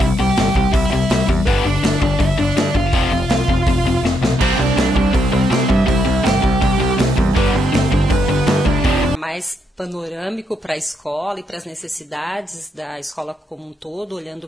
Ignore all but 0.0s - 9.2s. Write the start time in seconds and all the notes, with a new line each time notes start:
0.00 C2 C3 G3 E4, kick, open hi-hat
0.19 C2 C3 G3 G4 G5
0.37 G1 C3 G3, snare, open hi-hat
0.55 C2 C3 G3 G4 G5, kick
0.72 C2 C3 G3 E4 E5, kick, open hi-hat
0.91 C2 C3 G3 E4 E5
1.10 C2 C3 G3, snare, open hi-hat
1.28 E2 C3 G3, kick
1.46 G1 G2 D3 G3 B3 B4, kick, open hi-hat
1.65 G1 G2 D3 D4 D5
1.83 G1 G2 D3, snare, open hi-hat
2.01 G1 G2 D3 D4 D5, kick
2.19 G1 G2 D3 E4 E5, kick, open hi-hat
2.38 G1 G2 D3 D4 D5
2.57 G2 D3 D4 D5, snare, open hi-hat
2.75 G1 G2 D3 F4 F5, kick
2.93 F1 F2 C3 F3, kick, open hi-hat
3.11 F1 F2 C3
3.29 C2 F2 C3, snare, open hi-hat
3.48 F1 F2 C3, kick
3.67 F1 F2 C3, kick, open hi-hat
3.84 F1 F2 C3
4.03 F1 F2 C3, snare
4.21 B1 F2 C3, snare
4.41 C2 C3 G3 C4 C5, kick, open hi-hat, crash
4.58 C2 C3 G3 D4 D5
4.77 C2 C3 G3, snare, open hi-hat
4.96 C2 C3 G3 D4 D5, kick
5.13 C2 C3 G3 C4 C5, kick, open hi-hat
5.32 C2 C3 G3 C4 C5
5.50 C3 G3, snare, open hi-hat
5.68 G2 C3 G3 E4 E5, kick
5.86 C2 C3 G3 E4 E5, kick, open hi-hat
6.05 C2 C3 G3
6.23 G1 C3 G3 G4 G5, snare, open hi-hat
6.42 C2 C3 G3, kick
6.61 C2 C3 G3, kick, open hi-hat
6.80 C2 C3 G3
6.98 C2 C3 G3, snare, open hi-hat
7.17 E2 C3 G3, kick
7.35 G1 G2 D3 G3 B3 B4, kick, open hi-hat
7.55 G1 G2 D3 C4 C5
7.72 G1 G2 D3, snare, open hi-hat
7.92 G1 G2 D3 C4 C5, kick
8.10 G1 G2 D3 B3 B4, kick, open hi-hat
8.28 G1 G2 D3 B3 B4
8.47 G2 D3, snare, open hi-hat
8.65 D2 G2 D3 D4 D5, kick
8.84 F1 F2 C3 F3 D4 D5, kick, open hi-hat
9.03 F1 F2 C3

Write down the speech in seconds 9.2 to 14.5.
mais panorâmico para a escola e para as necessidades da escola como um todo, olhando